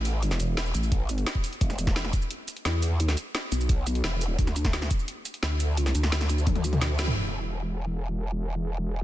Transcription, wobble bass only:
0.00 0.38 A1 loud
0.40 0.73 E1 loud
0.74 1.25 A1 loud
1.61 2.12 E1 loud
2.65 3.16 E2 loud
3.52 4.03 B1 loud
4.04 4.37 E1 loud
4.39 4.89 D2 loud
5.43 5.93 D2 medium
5.95 7.15 D2 loud
7.16 9.04 E1 medium

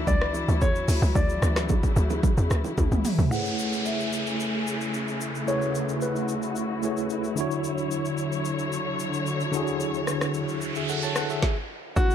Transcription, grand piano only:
0.07 0.58 D5 loud
0.62 1.17 C#5 loud
1.15 2.74 D5 medium
3.31 3.87 F#5 loud
3.85 5.52 E5 medium
5.48 6.04 C#5 loud
6.02 7.33 B4 medium
11.96 12.14 F#4 loud

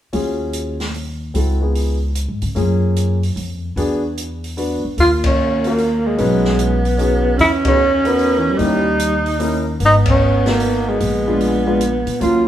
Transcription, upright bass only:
0.13 1.31 D#2 medium
1.35 2.25 C#2 medium
2.28 2.41 G#2 medium
2.42 2.55 C#3 medium
2.56 3.33 F#2 medium
3.36 3.74 F2 medium
3.76 4.79 E2 medium
4.84 muted upright bass stroke soft
4.98 6.15 D#2 medium
6.19 7.35 B1 medium
7.39 8.56 E2 medium
8.59 9.76 D#2 medium
9.80 10.96 G#1 medium
11.00 12.03 A#1 medium
12.06 12.20 A#2 medium
12.21 12.48 D#2 medium

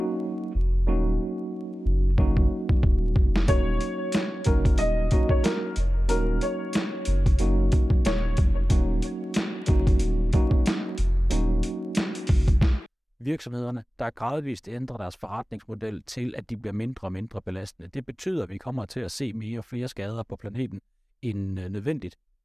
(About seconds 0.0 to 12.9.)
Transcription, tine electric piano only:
0.00 0.50 F#3 medium
0.00 0.51 A#3 medium
0.00 0.51 C#4 medium
0.00 0.51 D#4 medium
0.00 0.52 F#4 loud
0.87 2.09 F#3 medium
0.87 2.09 A#3 medium
0.87 2.09 C#4 medium
0.87 2.09 D#4 medium
0.87 2.10 F#4 loud
2.18 3.39 F#3 medium
2.18 3.40 A#3 medium
2.18 3.40 C#4 medium
2.18 3.40 D#4 medium
2.18 3.40 F#4 loud
3.48 4.39 F#3 medium
3.48 4.39 A#3 medium
3.48 4.40 C#4 medium
3.48 4.40 D#4 medium
3.48 4.40 F#4 loud
4.45 5.06 F#3 medium
4.45 5.07 A#3 medium
4.45 5.07 C#4 medium
4.45 5.07 D#4 medium
4.45 5.07 F#4 loud
5.12 5.72 F#3 medium
5.12 5.72 A#3 medium
5.12 5.73 C#4 medium
5.12 5.73 D#4 loud
5.12 5.73 F#4 loud
6.08 7.30 F#3 medium
6.08 7.31 A#3 medium
6.08 7.31 C#4 medium
6.08 7.31 D#4 medium
6.08 7.31 F#4 loud
7.40 8.61 F#3 medium
7.40 8.61 A#3 medium
7.40 8.62 C#4 medium
7.40 8.62 D#4 medium
7.40 8.62 F#4 loud
8.69 9.61 F#3 medium
8.69 9.61 A#3 medium
8.69 9.61 C#4 medium
8.69 9.62 D#4 medium
8.69 9.62 F#4 loud
9.67 10.28 F#3 medium
9.67 10.28 A#3 medium
9.67 10.29 C#4 medium
9.67 10.29 D#4 medium
9.67 10.29 F#4 medium
10.33 10.94 F#3 loud
10.33 10.94 A#3 medium
10.33 10.95 C#4 medium
10.33 10.95 D#4 medium
10.33 10.95 F#4 loud
11.30 12.52 F#3 medium
11.30 12.52 A#3 medium
11.30 12.53 C#4 medium
11.30 12.53 D#4 medium
11.30 12.53 F#4 loud

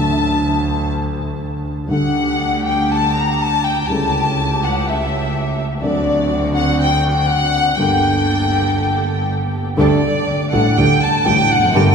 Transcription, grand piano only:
0.00 1.80 D2 medium
0.00 1.80 D3 medium
0.00 1.79 F#3 soft
0.00 1.80 A3 soft
0.00 1.81 D4 soft
0.00 1.81 A4 medium
1.88 3.78 D2 medium
1.88 3.78 D3 medium
1.88 3.77 G3 soft
1.88 3.77 A3 soft
1.88 3.78 D4 soft
1.88 3.79 A4 medium
3.88 5.74 C#2 medium
3.88 5.74 C#3 medium
3.88 5.73 G3 medium
3.88 5.74 C#4 soft
3.88 5.74 E4 soft
3.88 5.75 A4 medium
5.81 7.69 D2 medium
5.81 7.69 D3 medium
5.81 7.67 F#3 medium
5.81 7.68 C4 soft
5.81 7.69 D4 soft
5.85 7.70 A4 medium
7.77 9.69 G1 medium
7.77 9.69 G2 medium
7.77 9.68 G3 medium
7.77 9.69 A#3 soft
7.77 9.70 D4 soft
7.81 9.70 A4 medium
9.77 9.99 D2 medium
9.77 9.99 D3 medium
9.77 9.99 G3 medium
9.77 9.99 A3 medium
9.77 9.99 D4 medium
9.77 9.99 A4 medium
10.53 10.74 A1 medium
10.53 10.74 A2 medium
10.53 10.74 G3 soft
10.53 10.74 A3 soft
10.53 10.74 D4 soft
10.53 10.74 A4 medium
10.77 10.98 D2 medium
10.77 10.98 D3 medium
10.77 10.98 G3 soft
10.77 10.98 A3 soft
10.77 10.98 D4 soft
10.77 10.98 A4 medium
11.25 11.47 A1 medium
11.25 11.47 A2 medium
11.25 11.47 G3 soft
11.25 11.47 A3 soft
11.25 11.47 D4 soft
11.25 11.47 A4 medium
11.57 11.63 E2 medium
11.63 11.69 F2 medium
11.69 11.75 F#2 medium
11.75 11.95 G1 medium
11.75 11.95 G2 medium
11.75 11.95 G3 medium
11.75 11.95 A#3 medium
11.75 11.95 D4 medium
11.75 11.95 A4 medium

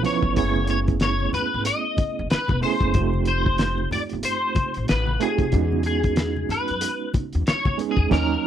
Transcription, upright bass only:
0.23 0.38 G1 medium
0.38 1.30 F#1 loud
1.35 muted upright bass stroke soft
1.54 1.65 G#1 medium
1.99 muted upright bass stroke soft
2.19 2.29 F#1 medium
2.33 muted upright bass stroke soft
2.50 2.61 E1 loud
2.82 2.96 F#1 loud
2.96 3.88 F1 loud
3.94 muted upright bass stroke soft
4.13 4.23 G1 medium
4.57 muted upright bass stroke medium
4.77 4.87 A1 medium
4.90 5.16 A1 loud
5.40 5.51 F1 medium
5.54 6.46 E2 loud
6.52 muted upright bass stroke soft
6.70 6.81 F#2 medium
7.15 muted upright bass stroke medium
7.35 7.45 E2 medium
7.48 muted upright bass stroke medium
7.66 7.77 D#2 loud
7.98 8.09 E2 medium
8.12 8.34 D#2 loud

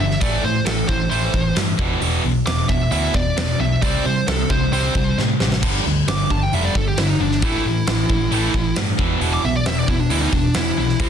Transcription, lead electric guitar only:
0.00 0.21 E5 medium
0.21 0.43 D5 medium
0.45 0.65 C5 medium
0.66 0.88 A4 loud
0.88 1.09 C5 medium
1.10 1.55 C5 loud
2.46 2.69 D6 loud
2.68 2.90 E5 medium
2.92 3.14 E5 medium
3.15 3.37 D5 loud
3.38 3.60 D5 medium
3.61 3.82 E5 medium
3.82 4.04 D5 loud
4.06 4.27 C5 medium
4.28 4.50 A4 medium
4.51 4.72 C5 medium
4.73 5.16 C5 loud
6.08 6.30 D6 loud
6.31 6.43 A5 medium
6.43 6.54 G5 medium
6.54 6.64 E5 medium
6.65 6.75 D5 medium
6.77 6.87 A4 loud
6.88 6.98 G4 medium
6.98 7.10 E4 medium
7.10 7.21 D#4 medium
7.21 7.42 D4 medium
7.44 8.74 E4 loud
9.33 9.44 D6 loud
9.45 9.55 E5 medium
9.56 9.67 D5 loud
9.67 9.79 E5 medium
9.79 9.89 D5 medium
9.89 10.00 E4 medium
10.00 10.10 D4 medium
10.11 10.22 E4 loud
10.22 10.33 D#4 loud
10.33 10.55 D4 loud
10.56 11.09 E4 loud

